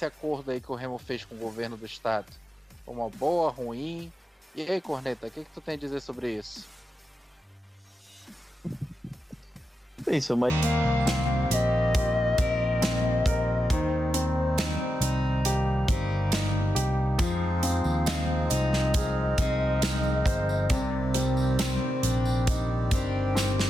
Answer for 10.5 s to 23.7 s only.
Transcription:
10.50 10.80 D#2 medium
10.50 13.66 D#3 medium
10.50 13.69 D#3 medium
10.50 11.90 G3 medium
10.50 17.14 G3 medium
10.50 11.07 A#3 soft
10.50 13.66 A#3 medium
10.50 15.40 C4 medium
10.50 11.50 D#4 soft
10.50 11.51 G4 medium
10.50 11.92 G4 medium
10.62 12.34 A#3 soft
10.62 11.47 F5 loud
10.62 closed hi-hat medium
10.84 11.46 C2 medium
11.06 12.78 C4 soft
11.06 12.39 C4 medium
11.06 snare medium
11.06 closed hi-hat medium
11.50 12.34 A#1 medium
11.50 12.40 G4 medium
11.50 13.67 D#5 loud
11.50 closed hi-hat medium
11.94 13.69 F4 medium
11.94 13.66 G4 medium
11.94 kick medium
11.94 closed hi-hat medium
12.38 13.22 A#1 medium
12.38 14.57 C4 medium
12.38 15.01 G4 medium
12.38 13.80 A#4 medium
12.38 kick medium
12.38 closed hi-hat medium
12.82 13.67 C4 medium
12.82 snare medium
12.82 closed hi-hat medium
13.26 13.69 A#4 medium
13.26 kick medium
13.26 closed hi-hat medium
13.70 14.75 D#2 loud
13.70 17.23 D#3 medium
13.70 17.16 D#3 medium
13.70 20.66 D#4 medium
13.70 14.12 C5 loud
13.70 kick medium
13.70 closed hi-hat medium
14.14 15.84 C4 soft
14.14 14.98 C5 medium
14.14 closed hi-hat medium
14.58 15.89 C4 medium
14.58 16.28 D#4 medium
14.58 snare loud
14.58 closed hi-hat medium
15.00 15.84 C2 medium
15.00 15.89 D#4 medium
15.00 closed hi-hat medium
15.44 17.17 A#3 medium
15.44 16.73 G4 medium
15.44 closed hi-hat medium
15.88 16.71 G1 medium
15.88 18.06 C4 medium
15.88 18.51 D#4 medium
15.88 17.29 G4 medium
15.88 kick medium
15.88 closed hi-hat medium
16.32 17.16 D#4 medium
16.32 snare loud
16.32 closed hi-hat medium
16.75 17.16 C2 medium
16.75 17.17 G4 medium
16.75 closed hi-hat medium
17.18 17.81 F2 loud
17.18 20.66 F3 medium
17.18 20.70 F3 medium
17.18 20.66 G#3 medium
17.18 23.70 C4 medium
17.18 18.92 G#4 medium
17.18 kick medium
17.18 closed hi-hat medium
17.18 tambourine soft
17.63 19.34 C4 soft
17.63 18.51 F5 loud
17.63 closed hi-hat medium
17.63 tambourine soft
17.84 18.46 D#2 medium
17.84 tambourine soft
18.06 19.38 C4 medium
18.06 19.78 D#4 medium
18.06 snare loud
18.06 closed hi-hat medium
18.06 tambourine medium
18.50 19.34 C2 medium
18.50 19.38 D#4 medium
18.50 20.71 D#5 loud
18.50 closed hi-hat medium
18.50 tambourine soft
18.73 snare soft
18.94 20.67 G#4 medium
18.94 20.68 A#4 medium
18.94 kick loud
18.94 closed hi-hat loud
18.94 tambourine soft
19.38 20.22 C2 medium
19.38 21.60 C4 medium
19.38 22.03 D#4 medium
19.38 20.80 G#4 medium
19.38 kick medium
19.38 closed hi-hat medium
19.38 tambourine soft
19.82 20.68 D#4 medium
19.82 snare loud
19.82 closed hi-hat medium
19.82 tambourine medium
20.03 tambourine soft
20.25 20.67 G1 medium
20.25 20.69 C5 medium
20.25 kick medium
20.25 closed hi-hat medium
20.25 tambourine soft
20.49 tambourine soft
20.70 21.77 C2 medium
20.70 23.70 C3 medium
20.70 23.70 D#3 medium
20.70 23.70 G3 medium
20.70 23.70 G4 medium
20.70 21.15 D5 loud
20.70 23.70 D5 medium
20.70 kick medium
20.70 closed hi-hat medium
20.70 tambourine soft
21.14 22.88 G3 soft
21.14 22.03 C5 medium
21.14 closed hi-hat medium
21.14 tambourine soft
21.37 tambourine soft
21.59 22.92 C4 medium
21.59 23.33 C4 medium
21.59 snare loud
21.59 closed hi-hat medium
21.59 tambourine medium
22.03 22.91 A#1 medium
22.03 22.93 D4 medium
22.03 closed hi-hat medium
22.03 tambourine soft
22.25 tambourine soft
22.47 23.70 D#4 medium
22.47 kick medium
22.47 closed hi-hat medium
22.47 tambourine soft
22.91 23.70 G1 medium
22.91 23.70 C4 medium
22.91 23.70 D4 medium
22.91 23.70 G4 medium
22.91 kick medium
22.91 closed hi-hat medium
22.91 tambourine soft
23.35 23.70 C4 soft
23.35 snare medium
23.35 tambourine medium
23.59 snare medium
23.59 tambourine soft

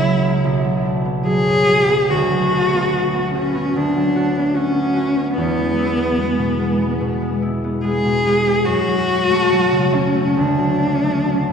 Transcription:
0.00 0.48 C#2 medium
0.00 0.48 C#3 soft
0.00 0.64 F#3 soft
0.00 0.21 A#3 soft
0.00 0.47 C#4 soft
0.00 0.86 E4 medium
0.23 0.47 A#3 soft
0.44 2.14 B1 medium
0.65 1.25 F#3 soft
0.85 4.75 D4 soft
1.05 1.87 B3 soft
1.26 1.67 F#3 soft
1.26 2.12 G#4 medium
1.47 2.14 F#2 soft
1.68 2.30 F#3 soft
1.88 2.72 B3 soft
2.10 3.75 D2 medium
2.10 3.34 F#4 medium
2.31 3.95 F#3 soft
2.52 2.92 F#4 soft
2.73 3.13 B3 soft
2.93 3.34 F#4 medium
3.14 3.53 B3 soft
3.35 3.78 C#4 medium
3.35 4.15 F#4 soft
3.55 4.36 B3 soft
3.76 5.40 D2 soft
3.76 4.56 D4 medium
3.96 5.40 F#3 soft
4.16 4.55 F#4 soft
4.37 4.74 B3 soft
4.55 5.36 C#4 medium
4.55 4.95 F#4 medium
4.75 5.15 B3 soft
4.96 5.40 F#4 soft
5.16 5.97 B3 soft
5.37 8.71 E2 medium
5.37 7.39 B3 medium
5.58 6.17 G#3 soft
5.79 7.41 E4 soft
5.98 6.80 B3 soft
6.19 6.57 G#3 soft
6.38 7.00 B2 soft
6.59 7.21 G#3 soft
6.81 7.63 B3 soft
7.01 8.04 B2 soft
7.22 7.83 G#3 soft
7.42 8.70 E4 soft
7.64 8.45 B3 soft
7.84 8.25 G#3 soft
7.84 8.67 G#4 medium
8.05 8.70 B2 soft
8.26 8.70 G#3 soft
8.46 8.70 B3 soft
8.65 10.40 F#2 medium
8.65 9.96 F#4 medium
8.88 9.51 F#3 soft
9.09 10.41 C#4 soft
9.30 10.14 A3 soft
9.52 9.93 F#3 soft
9.72 10.40 C#3 soft
9.94 10.58 F#3 soft
9.94 10.38 C#4 medium
10.15 11.02 A3 soft
10.37 11.52 D2 soft
10.37 11.52 D4 medium
10.59 11.24 F#3 soft
10.81 11.52 D4 soft
11.04 11.52 A3 soft
11.25 11.52 F#3 soft
11.49 11.52 A2 soft

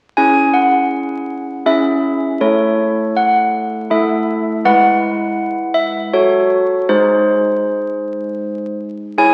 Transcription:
0.17 1.63 C#4 soft
0.17 1.63 E4 soft
0.17 1.63 G#4 soft
0.17 0.53 G#5 medium
0.54 1.62 F#5 medium
1.66 2.39 C#4 soft
1.66 2.39 E4 soft
1.66 2.39 G#4 soft
1.66 2.38 E5 medium
2.41 3.87 A3 soft
2.41 3.87 E4 soft
2.41 3.87 A4 soft
2.41 3.14 C#5 medium
3.17 3.88 F#5 medium
3.90 4.62 A3 soft
3.90 4.62 E4 soft
3.90 4.62 A4 soft
3.90 4.61 E5 medium
4.65 6.09 G#3 soft
4.65 6.09 E4 soft
4.65 6.09 B4 soft
4.65 5.72 F#5 medium
5.74 6.11 E5 medium
6.13 6.86 F#4 medium
6.13 6.86 A4 soft
6.13 6.85 C#5 medium
6.89 9.13 G#3 soft
6.89 9.13 D#4 soft
6.89 9.13 G#4 soft
6.89 8.75 C5 medium
9.18 9.34 E4 soft
9.18 9.34 G#4 soft
9.18 9.34 C#5 soft
9.18 9.34 G#5 medium

